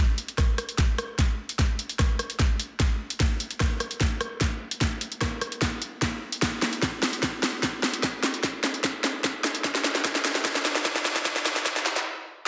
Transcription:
0.18 closed hi-hat medium
0.28 closed hi-hat soft
0.38 kick loud
0.38 cross-stick medium
0.38 snare soft
0.38 closed hi-hat medium
0.58 cross-stick medium
0.58 closed hi-hat medium
0.69 closed hi-hat soft
0.78 kick medium
0.78 snare medium
0.78 closed hi-hat medium
0.98 cross-stick medium
0.98 closed hi-hat medium
1.19 kick medium
1.19 snare medium
1.19 closed hi-hat medium
1.49 closed hi-hat medium
1.59 kick loud
1.59 snare medium
1.59 closed hi-hat medium
1.79 closed hi-hat medium
1.89 closed hi-hat soft
1.99 kick loud
1.99 cross-stick medium
1.99 snare medium
1.99 closed hi-hat medium
2.19 cross-stick soft
2.19 closed hi-hat medium
2.30 closed hi-hat soft
2.39 kick medium
2.39 snare medium
2.39 closed hi-hat medium
2.60 closed hi-hat medium
2.80 kick loud
2.80 snare medium
2.80 closed hi-hat medium
3.10 closed hi-hat medium
3.20 kick loud
3.20 snare medium
3.20 closed hi-hat medium
3.40 closed hi-hat medium
3.51 closed hi-hat soft
3.60 kick loud
3.60 cross-stick medium
3.60 snare medium
3.60 closed hi-hat medium
3.80 cross-stick soft
3.80 closed hi-hat medium
3.91 closed hi-hat soft
4.00 kick loud
4.00 snare medium
4.00 closed hi-hat medium
4.21 cross-stick medium
4.21 closed hi-hat medium
4.41 kick loud
4.41 snare medium
4.41 closed hi-hat medium
4.71 closed hi-hat medium
4.81 kick loud
4.81 snare medium
4.81 closed hi-hat medium
5.01 closed hi-hat medium
5.12 closed hi-hat soft
5.21 kick loud
5.21 cross-stick medium
5.21 snare medium
5.21 closed hi-hat medium
5.41 cross-stick medium
5.41 closed hi-hat soft
5.52 closed hi-hat soft
5.62 kick medium
5.62 snare medium
5.62 closed hi-hat medium
5.82 closed hi-hat medium
6.02 kick loud
6.02 snare medium
6.02 closed hi-hat medium
6.32 closed hi-hat medium
6.42 kick loud
6.42 snare medium
6.42 closed hi-hat medium
6.62 snare medium
6.62 closed hi-hat soft
6.73 closed hi-hat soft
6.82 kick loud
6.82 snare medium
6.82 closed hi-hat medium
7.03 snare medium
7.03 closed hi-hat medium
7.13 closed hi-hat soft
7.23 kick loud
7.23 snare medium
7.23 closed hi-hat medium
7.43 snare medium
7.43 closed hi-hat soft
7.63 kick loud
7.63 snare medium
7.63 closed hi-hat medium
7.83 snare medium
7.94 closed hi-hat medium
8.03 kick loud
8.03 snare medium
8.03 closed hi-hat medium
8.23 snare medium
8.23 closed hi-hat medium
8.34 closed hi-hat soft
8.43 kick loud
8.43 snare medium
8.43 closed hi-hat medium
8.64 snare medium
8.64 closed hi-hat medium
8.74 closed hi-hat soft
8.84 kick loud
8.84 snare medium
8.84 closed hi-hat medium
9.04 snare medium
9.04 closed hi-hat medium
9.24 kick loud
9.24 snare medium
9.24 closed hi-hat medium
9.44 snare medium
9.55 closed hi-hat medium
9.64 kick loud
9.64 snare medium
9.64 closed hi-hat medium
9.75 snare medium
9.84 snare loud
9.84 closed hi-hat medium
9.95 snare medium
9.95 closed hi-hat soft
10.04 kick loud
10.04 snare medium
10.04 closed hi-hat medium
10.15 snare medium
10.25 snare loud
10.25 closed hi-hat medium
10.35 snare medium
10.35 closed hi-hat soft
10.45 kick loud
10.45 snare loud
10.45 closed hi-hat medium
10.55 snare medium
10.65 snare medium
10.65 closed hi-hat medium
10.75 snare medium
10.85 kick loud
10.85 snare loud
10.85 closed hi-hat medium
10.96 snare medium
11.05 snare loud
11.16 snare medium
11.16 closed hi-hat medium
11.25 kick loud
11.25 snare loud
11.25 closed hi-hat medium
11.36 snare medium
11.46 snare loud
11.46 closed hi-hat medium
11.56 snare medium
11.56 closed hi-hat soft
11.66 kick loud
11.66 snare loud
11.66 closed hi-hat medium
11.76 snare medium
11.86 snare loud
11.86 closed hi-hat medium
11.96 snare medium
11.96 closed hi-hat soft

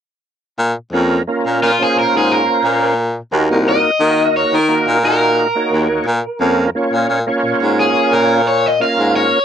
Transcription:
0.59 0.73 A#2 medium
0.93 1.19 F2 medium
0.93 1.22 A#3 medium
0.93 1.22 C#4 medium
0.93 1.23 F4 medium
0.93 1.23 A#4 medium
1.27 1.71 A#3 medium
1.27 1.72 C#4 medium
1.27 1.72 F4 medium
1.27 1.72 A#4 medium
1.46 1.58 A#2 medium
1.62 1.76 A#2 medium
1.62 1.82 F4 medium
1.79 2.93 A#3 medium
1.79 2.94 C#4 medium
1.79 2.94 F4 medium
1.79 1.97 G#4 medium
1.79 2.94 C5 medium
1.97 2.06 A#2 soft
1.97 2.15 A#4 medium
2.15 2.41 G#2 medium
2.15 2.31 G#4 medium
2.31 2.97 A#4 medium
2.64 3.16 A#2 medium
3.32 3.46 D#2 medium
3.32 3.91 A#3 medium
3.32 3.91 D#4 medium
3.32 3.91 F#4 medium
3.32 3.91 A#4 medium
3.51 3.77 C2 medium
3.69 4.34 D#5 medium
4.00 4.27 D#3 medium
4.00 4.59 A#3 medium
4.00 4.59 D#4 medium
4.00 4.59 F#4 medium
4.00 4.60 A#4 medium
4.35 4.44 D#2 soft
4.35 4.55 C#5 medium
4.53 4.79 D#3 medium
4.53 5.03 A#4 medium
4.69 4.98 A#3 medium
4.69 4.98 D#4 medium
4.69 4.99 F#4 medium
4.69 4.99 A#4 medium
4.88 5.46 A#2 medium
5.03 5.47 A#3 medium
5.03 5.47 D#4 medium
5.03 5.48 F#4 medium
5.03 5.48 A#4 medium
5.03 7.06 A#4 medium
5.55 6.06 A#3 medium
5.55 6.06 D#4 medium
5.55 6.06 F#4 medium
5.55 6.07 C#5 medium
5.72 5.86 D#2 medium
5.90 5.98 D#2 soft
6.06 6.20 A#2 medium
6.40 6.67 F2 medium
6.40 6.70 A#3 medium
6.40 6.70 C#4 medium
6.40 6.70 F4 medium
6.40 6.70 A#4 medium
6.75 7.19 A#3 medium
6.75 7.19 C#4 medium
6.75 7.19 F4 medium
6.75 7.20 C#5 medium
6.93 7.05 A#2 medium
7.09 7.23 A#2 medium
7.27 8.41 A#3 medium
7.27 8.42 C#4 medium
7.27 8.42 F4 medium
7.27 8.42 C#5 loud
7.44 7.53 A#2 soft
7.62 7.88 G#2 medium
7.80 8.12 G#4 medium
8.12 8.78 A#2 medium
8.12 8.46 A#4 medium
8.48 8.66 C#5 medium
8.66 8.81 D#5 medium
8.80 9.39 A#3 medium
8.80 9.39 C#4 medium
8.80 9.39 F4 medium
8.80 9.39 A#4 medium
8.80 9.15 F5 medium
8.99 9.25 G#2 medium
9.16 9.44 C#5 loud

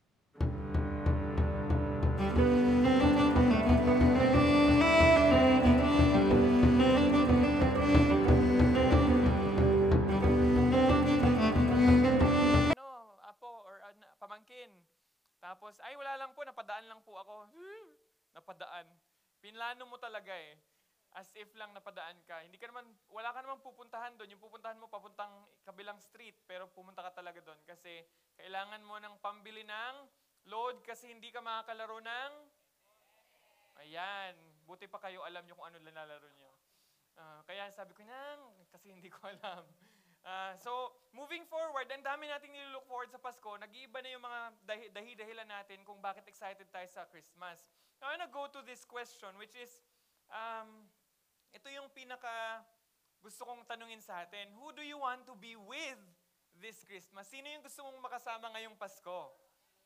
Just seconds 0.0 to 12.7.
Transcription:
0.40 2.38 G2 medium
0.40 2.38 D3 medium
0.40 frame drum medium
0.58 frame drum soft
0.74 frame drum medium
1.06 frame drum medium
1.23 frame drum soft
1.38 frame drum medium
1.54 frame drum soft
1.70 frame drum medium
2.03 frame drum medium
2.18 2.33 G3 medium
2.18 2.38 G3 medium
2.18 frame drum soft
2.34 2.86 B3 medium
2.34 frame drum medium
2.38 6.31 G2 medium
2.38 6.31 D3 medium
2.38 2.85 B3 medium
2.54 frame drum soft
2.85 3.02 C4 medium
2.85 3.01 C4 medium
3.00 3.16 D4 medium
3.00 3.18 D4 medium
3.00 frame drum medium
3.16 3.33 D4 medium
3.16 3.36 D4 medium
3.16 frame drum soft
3.34 3.52 B3 medium
3.34 frame drum medium
3.51 3.65 A3 medium
3.51 3.69 A3 medium
3.51 frame drum soft
3.66 3.80 B3 medium
3.66 3.86 B3 medium
3.66 frame drum medium
3.81 4.17 B3 medium
3.87 4.19 B3 medium
4.01 frame drum medium
4.16 4.36 C4 medium
4.16 4.35 C4 medium
4.16 frame drum soft
4.34 4.83 D4 loud
4.34 4.67 D4 medium
4.34 frame drum medium
4.53 frame drum soft
4.68 4.83 D4 medium
4.68 frame drum medium
4.81 5.18 E4 loud
4.81 4.99 E4 medium
5.00 5.15 E4 medium
5.00 frame drum medium
5.16 5.33 D4 medium
5.16 frame drum soft
5.31 5.63 C4 medium
5.31 5.65 C4 medium
5.31 frame drum medium
5.63 5.79 B3 medium
5.63 5.82 B3 medium
5.63 frame drum medium
5.80 6.15 D4 medium
5.80 6.16 D4 medium
5.80 frame drum soft
5.99 frame drum medium
6.14 6.33 G3 medium
6.14 6.31 G3 medium
6.30 10.26 G2 medium
6.30 10.25 D3 medium
6.30 6.79 B3 medium
6.30 6.81 B3 medium
6.30 frame drum medium
6.48 frame drum soft
6.63 frame drum medium
6.79 6.96 C4 medium
6.79 6.98 C4 medium
6.94 7.12 D4 medium
7.12 7.28 D4 medium
7.12 7.30 D4 medium
7.12 frame drum soft
7.28 7.45 B3 medium
7.28 7.46 B3 medium
7.28 frame drum medium
7.43 7.61 D4 medium
7.43 7.62 D4 medium
7.43 frame drum soft
7.60 7.78 C4 medium
7.60 frame drum medium
7.75 8.10 D4 medium
7.75 8.12 D4 medium
7.94 frame drum medium
8.10 8.27 G3 medium
8.10 8.28 G3 medium
8.10 frame drum soft
8.25 8.74 B3 medium
8.25 8.77 B3 medium
8.25 frame drum medium
8.44 frame drum soft
8.59 frame drum medium
8.75 8.92 C4 medium
8.91 9.09 D4 medium
8.91 frame drum medium
9.07 9.25 B3 medium
9.07 9.26 B3 medium
9.07 frame drum soft
9.23 9.90 G3 medium
9.23 9.87 G3 soft
9.23 frame drum medium
9.41 frame drum soft
9.58 frame drum medium
9.91 frame drum medium
10.09 10.25 G3 medium
10.09 10.23 G3 medium
10.22 12.73 G2 medium
10.22 12.73 D3 medium
10.22 10.56 B3 medium
10.22 10.74 B3 medium
10.22 frame drum medium
10.40 frame drum soft
10.56 10.73 B3 medium
10.56 frame drum medium
10.72 10.91 C4 medium
10.72 10.90 C4 medium
10.89 11.05 D4 medium
10.89 11.24 D4 medium
10.89 frame drum medium
11.06 11.21 D4 medium
11.06 frame drum soft
11.23 11.70 B3 medium
11.23 11.38 B3 medium
11.23 frame drum medium
11.39 11.54 A3 medium
11.39 frame drum soft
11.56 11.71 B3 medium
11.56 frame drum medium
11.71 11.86 B3 medium
11.71 12.06 B3 loud
11.88 12.03 B3 medium
11.88 frame drum medium
12.04 12.21 C4 medium
12.04 frame drum soft
12.20 12.52 D4 medium
12.20 12.72 D4 medium
12.20 frame drum medium
12.38 frame drum soft
12.53 12.69 D4 medium
12.53 frame drum medium
12.69 12.73 E4 medium

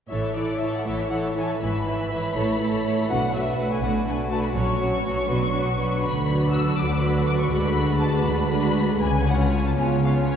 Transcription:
0.10 0.75 A1 medium
0.10 0.76 A2 medium
0.10 0.35 E3 soft
0.10 0.35 E4 soft
0.10 0.36 A4 soft
0.10 0.36 C#5 soft
0.10 0.35 E5 medium
0.35 0.61 E3 soft
0.35 0.61 E4 soft
0.35 0.61 A4 soft
0.35 0.61 C#5 soft
0.35 0.61 D5 medium
0.60 0.86 E3 soft
0.60 0.86 E4 soft
0.60 0.86 A4 soft
0.60 0.86 C#5 soft
0.60 0.73 E5 medium
0.76 0.80 F#5 soft
0.86 1.50 A1 soft
0.86 1.50 A2 medium
0.86 1.11 E3 soft
0.86 1.11 E4 soft
0.86 1.11 A4 soft
0.86 1.12 C#5 soft
0.86 1.11 E5 medium
1.11 1.36 E3 soft
1.11 1.36 E4 soft
1.11 1.36 A4 soft
1.11 1.37 C#5 soft
1.11 1.19 F#5 soft
1.37 1.60 E3 soft
1.37 1.60 E4 soft
1.37 1.61 A4 soft
1.37 1.62 C#5 soft
1.37 1.49 G#5 medium
1.50 1.62 A5 soft
1.60 2.24 G#1 medium
1.60 2.25 G#2 medium
1.60 1.86 E3 soft
1.60 1.85 E4 soft
1.60 1.86 B4 soft
1.60 1.86 E5 soft
1.60 3.07 B5 medium
1.87 2.10 E3 soft
1.87 2.10 E4 soft
1.87 2.11 B4 soft
1.87 2.11 E5 soft
2.11 2.36 E3 soft
2.11 2.33 E4 soft
2.11 2.36 B4 soft
2.11 2.36 E5 soft
2.35 2.99 A1 medium
2.35 2.99 A2 soft
2.35 2.60 A3 soft
2.35 2.59 E4 soft
2.35 2.60 A4 soft
2.35 2.60 C#5 soft
2.61 2.84 A3 soft
2.61 2.84 E4 soft
2.61 2.85 A4 soft
2.61 2.85 C#5 soft
2.85 3.09 A3 soft
2.85 3.10 E4 soft
2.85 3.10 A4 soft
2.85 3.10 C#5 soft
3.09 3.72 B1 medium
3.09 3.72 B2 medium
3.09 3.34 A3 soft
3.09 3.34 D4 soft
3.09 3.34 F#4 soft
3.09 3.34 B4 soft
3.09 3.34 F#5 medium
3.34 3.59 A3 soft
3.34 3.58 D4 soft
3.34 3.58 F#4 soft
3.34 3.57 B4 soft
3.34 3.59 E5 medium
3.59 3.83 A3 soft
3.59 3.83 D4 soft
3.59 3.83 F#4 soft
3.59 3.83 B4 soft
3.59 3.72 F#5 medium
3.72 3.83 G#5 medium
3.82 4.44 B1 medium
3.82 4.44 B2 medium
3.82 4.06 A3 soft
3.82 4.07 D4 soft
3.82 4.07 F#4 soft
3.82 4.07 B4 soft
3.82 3.91 F#5 medium
4.08 4.30 A3 soft
4.08 4.30 D4 soft
4.08 4.30 F#4 soft
4.08 4.30 B4 soft
4.08 4.16 G#5 medium
4.31 4.55 A3 soft
4.31 4.55 D4 soft
4.31 4.54 F#4 soft
4.31 4.55 B4 soft
4.31 4.43 A5 medium
4.43 4.48 B5 medium
4.55 5.18 A#1 medium
4.55 5.18 A#2 medium
4.55 4.78 F#3 soft
4.55 4.79 C#4 soft
4.55 4.79 F#4 soft
4.55 4.80 C#5 soft
4.55 6.01 C#6 medium
4.80 5.04 F#3 soft
4.80 5.03 C#4 soft
4.80 5.05 F#4 soft
4.80 5.04 C#5 soft
5.05 5.29 F#3 soft
5.05 5.29 C#4 soft
5.05 5.30 F#4 soft
5.05 5.30 C#5 soft
5.29 5.93 B1 medium
5.29 5.93 B2 medium
5.29 5.53 F#3 soft
5.29 5.52 D4 soft
5.29 5.54 F#4 soft
5.29 5.54 B4 soft
5.54 5.78 F#3 soft
5.54 5.78 D4 soft
5.54 5.78 F#4 soft
5.54 5.78 B4 soft
5.79 6.04 F#3 soft
5.79 6.04 D4 soft
5.79 6.04 F#4 soft
5.79 6.04 B4 soft
6.03 6.69 D2 medium
6.03 6.70 D3 medium
6.03 6.52 B5 medium
6.27 7.00 F#3 soft
6.27 7.00 D4 soft
6.27 7.01 F#4 soft
6.27 7.01 B4 soft
6.52 6.77 E6 medium
6.78 7.43 D2 medium
6.78 7.43 D3 medium
6.78 7.03 D6 medium
7.00 7.51 F#3 soft
7.00 7.51 D4 soft
7.00 7.49 F#4 medium
7.00 7.50 B4 medium
7.00 7.26 B5 medium
7.26 7.32 D6 medium
7.39 7.52 C#6 medium
7.50 8.17 D2 medium
7.50 8.17 D3 medium
7.50 7.76 G#3 soft
7.50 7.76 D4 soft
7.50 7.74 F#4 soft
7.50 7.74 B4 soft
7.50 7.99 B5 medium
7.75 8.50 G#3 soft
7.75 8.50 D4 soft
7.75 8.49 F#4 soft
7.75 8.49 B4 soft
7.99 8.24 A5 medium
8.23 8.92 D2 medium
8.23 8.92 D3 medium
8.23 9.00 B5 medium
8.51 9.00 G#3 soft
8.51 9.00 D4 medium
8.51 9.00 F#4 medium
8.51 9.01 B4 medium
9.00 9.68 C#2 medium
9.00 9.69 C#3 medium
9.00 9.26 G#5 medium
9.26 9.77 G#3 soft
9.26 9.77 C#4 soft
9.26 9.77 F4 soft
9.26 9.78 C#5 soft
9.26 9.52 F#5 medium
9.52 9.65 G#5 medium
9.66 9.71 A5 medium
9.77 10.36 C#2 medium
9.77 10.36 C#3 medium
9.77 10.03 B3 soft
9.77 10.02 C#4 soft
9.77 10.04 F4 soft
9.77 10.03 C#5 soft
9.77 9.86 G#5 medium
10.03 10.36 B3 soft
10.03 10.36 C#4 soft
10.03 10.36 F4 soft
10.03 10.36 C#5 soft
10.03 10.13 F5 medium
10.30 10.36 C#5 medium

